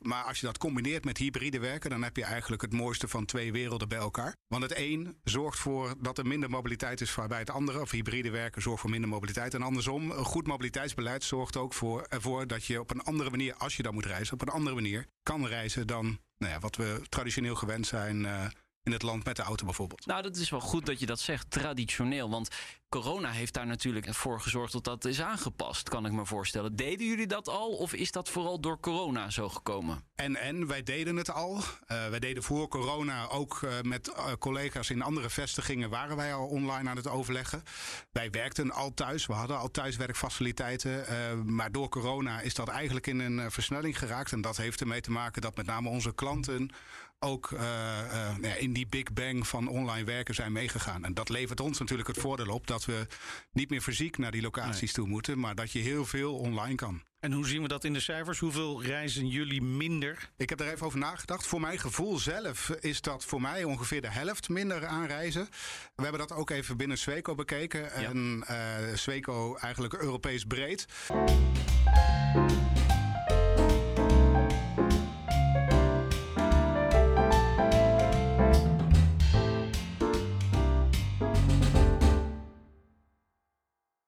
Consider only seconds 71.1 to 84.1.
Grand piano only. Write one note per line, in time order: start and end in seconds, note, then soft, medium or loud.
71.10 71.26 A3 medium
71.10 71.26 C4 medium
71.10 71.63 C5 medium
71.15 71.27 E4 medium
71.15 71.27 F#4 medium
71.87 71.96 G5 medium
71.93 72.86 C5 medium
71.93 72.86 F5 medium
71.93 72.84 G#5 medium
72.35 72.47 G#3 medium
72.35 72.48 C4 medium
72.35 72.48 D#4 medium
72.35 72.48 F4 medium
72.90 73.15 G5 medium
73.15 73.28 F5 medium
73.27 74.06 A4 medium
73.27 74.06 C5 medium
73.27 74.05 D#5 medium
73.58 73.69 A3 medium
73.58 73.69 C4 medium
73.58 73.69 C#4 medium
73.58 73.70 D#4 medium
73.97 74.48 A3 medium
73.97 74.48 C4 medium
73.97 74.48 C#4 medium
73.97 74.49 D#4 medium
74.35 75.27 C#5 medium
74.35 75.26 G5 medium
74.78 74.90 G#3 medium
74.78 74.90 C4 medium
74.78 74.90 C#4 medium
74.78 74.90 F4 medium
75.28 75.57 F5 medium
75.55 75.70 C#5 medium
75.68 75.95 G3 medium
75.68 75.95 A#3 medium
75.68 75.95 D4 medium
75.68 75.95 E4 medium
75.68 76.48 G4 medium
75.68 76.46 C5 medium
76.36 76.88 G3 medium
76.36 76.88 A#3 medium
76.36 76.89 D4 medium
76.36 76.89 E4 medium
76.75 76.89 D5 medium
76.91 77.56 G4 medium
76.91 77.56 A4 medium
76.91 76.97 E5 loud
77.17 77.30 G3 medium
77.17 77.30 A3 medium
77.17 77.30 C4 medium
77.17 77.31 E4 medium
77.17 77.30 G5 loud
77.31 77.56 A5 loud
77.57 78.09 G3 medium
77.57 78.09 A3 medium
77.57 78.09 C4 medium
77.57 78.10 E4 medium
77.57 77.71 G5 medium
77.72 77.97 E5 medium
77.98 78.77 A4 medium
77.98 78.77 C5 medium
77.98 78.75 F5 medium
78.38 78.51 G3 medium
78.38 78.51 A3 medium
78.38 78.51 C4 medium
78.38 78.52 E4 medium
79.34 79.58 A3 medium
79.34 79.58 C4 medium
79.34 79.58 E4 medium
79.34 79.58 G4 medium
80.01 80.13 A#3 medium
80.01 80.13 D4 medium
80.01 80.13 F4 medium
80.01 80.13 A4 medium
80.52 80.78 A#3 medium
80.52 80.78 D4 soft
80.52 80.78 E4 soft
80.52 80.79 G4 medium
81.21 81.33 A#3 medium
81.21 81.33 C#4 medium
81.21 81.33 E4 medium
81.21 81.33 G#4 medium
81.74 81.91 A3 medium
81.74 81.91 C4 medium
81.74 81.92 D4 medium
81.74 81.92 G4 medium
82.02 82.14 A3 medium
82.02 82.14 C4 medium
82.02 82.14 D4 medium
82.02 82.15 G4 medium